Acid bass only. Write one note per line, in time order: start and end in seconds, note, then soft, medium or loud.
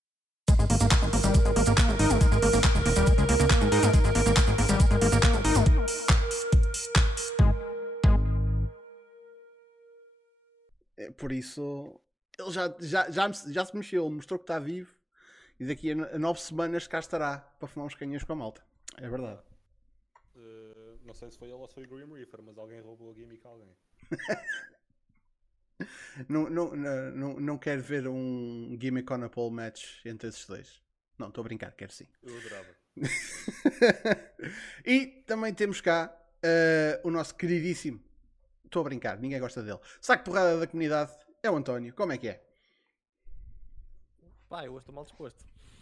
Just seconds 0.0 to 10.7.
0.48 0.54 G#3 medium
0.59 0.65 G#3 medium
0.70 0.76 A#3 medium
0.81 0.86 A#3 medium
0.91 0.95 G#3 medium
1.02 1.06 G#3 medium
1.13 1.16 A#3 medium
1.24 1.36 G3 medium
1.35 1.40 G#3 medium
1.45 1.51 G#3 medium
1.56 1.62 A#3 medium
1.67 1.73 A#3 medium
1.78 1.90 A#3 medium
1.88 1.92 G#3 medium
1.99 2.12 D#4 loud
2.10 2.19 G#3 medium
2.21 2.27 G#3 medium
2.32 2.37 G#3 medium
2.42 2.48 A#3 medium
2.53 2.59 A#3 medium
2.64 2.67 G#3 medium
2.75 2.78 G#3 medium
2.86 2.89 A#3 medium
2.96 3.09 G3 medium
3.07 3.13 G#3 medium
3.18 3.24 G#3 medium
3.29 3.35 A#3 medium
3.40 3.45 A#3 medium
3.50 3.63 A#3 medium
3.61 3.65 G#3 medium
3.72 3.84 D#4 loud
3.83 3.91 G#3 medium
3.93 3.99 G#3 medium
4.04 4.10 G#3 medium
4.15 4.21 A#3 medium
4.26 4.32 A#3 medium
4.37 4.40 G#3 medium
4.47 4.51 G#3 medium
4.58 4.62 A#3 medium
4.69 4.81 G3 medium
4.80 4.86 G#3 medium
4.91 4.96 G#3 medium
5.01 5.07 A#3 medium
5.12 5.18 A#3 medium
5.23 5.35 A#3 medium
5.34 5.37 G#3 medium
5.45 5.57 D#4 loud
5.55 5.64 G#3 medium
7.39 7.51 G#3 medium
8.04 8.16 G#3 medium